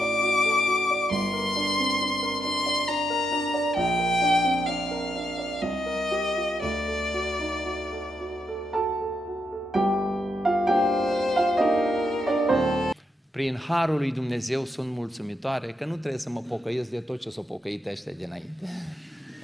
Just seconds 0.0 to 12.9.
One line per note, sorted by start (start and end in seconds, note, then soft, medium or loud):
0.00 1.07 A1 medium
0.00 1.08 A2 medium
0.00 1.15 D#4 soft
0.00 0.23 F#4 medium
0.00 0.45 A4 medium
0.00 0.37 D5 medium
0.00 1.10 D6 loud
0.23 0.59 F#4 medium
0.45 0.81 A4 medium
0.67 1.03 F#4 medium
0.90 1.12 D5 medium
1.11 3.71 G1 medium
1.11 3.72 G2 medium
1.11 2.41 C6 loud
1.33 1.69 A#4 medium
1.56 1.91 D4 medium
1.78 2.00 C4 soft
2.01 2.36 D4 medium
2.23 2.57 A#4 medium
2.44 2.79 D4 medium
2.44 2.90 C6 loud
2.66 3.01 D5 medium
2.88 3.23 D4 medium
2.88 3.76 A#5 medium
3.10 3.45 A#4 medium
3.32 3.67 D4 medium
3.54 3.76 D5 medium
3.76 5.59 A#1 medium
3.76 4.68 G5 loud
3.99 4.36 A#4 soft
4.21 4.59 D4 medium
4.44 4.68 C4 medium
4.67 5.05 D4 medium
4.67 5.64 F5 medium
4.91 5.29 A#4 medium
5.15 5.53 D4 soft
5.38 5.63 D5 medium
5.62 6.60 C2 medium
5.62 6.62 D#5 loud
5.86 6.27 A#4 medium
6.11 6.52 G4 medium
6.36 6.62 F4 soft
6.62 9.71 D2 medium
6.62 8.71 D5 medium
6.87 7.29 A4 soft
7.13 7.55 F#4 medium
7.39 7.66 D#4 soft
7.65 8.09 F#4 soft
7.92 8.37 A4 soft
8.20 8.64 F#4 soft
8.48 8.73 A4 medium
8.73 9.17 F#4 soft
8.73 9.00 A4 medium
8.73 9.75 A5 medium
9.01 9.42 A4 medium
9.27 9.66 F#4 soft
9.52 9.76 A4 medium
9.74 10.65 G1 medium
9.74 10.66 G2 medium
9.74 10.41 G4 medium
9.74 10.45 G5 loud
10.45 10.67 F4 medium
10.45 10.68 F5 loud
10.67 11.55 A#3 soft
10.67 11.55 D4 medium
10.67 11.32 G4 medium
10.67 11.62 C5 medium
10.67 11.35 G5 loud
11.36 11.58 F4 medium
11.36 11.59 F5 loud
11.57 12.47 A#3 soft
11.57 12.26 D4 medium
11.57 12.24 D#4 medium
11.57 12.47 G4 medium
11.57 12.51 A#4 medium
11.57 12.27 D#5 loud
12.27 12.49 D4 medium
12.27 12.50 D5 loud
12.49 12.93 D#1 medium
12.49 12.93 D#2 medium
12.49 12.93 C4 medium
12.49 12.93 A4 medium
12.49 12.93 C5 loud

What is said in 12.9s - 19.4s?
prin harul lui Dumnezeu sunt mulțumitoare că nu trebuie să mă pocăiesc de tot ce s-o pocăit ăștia dinainte.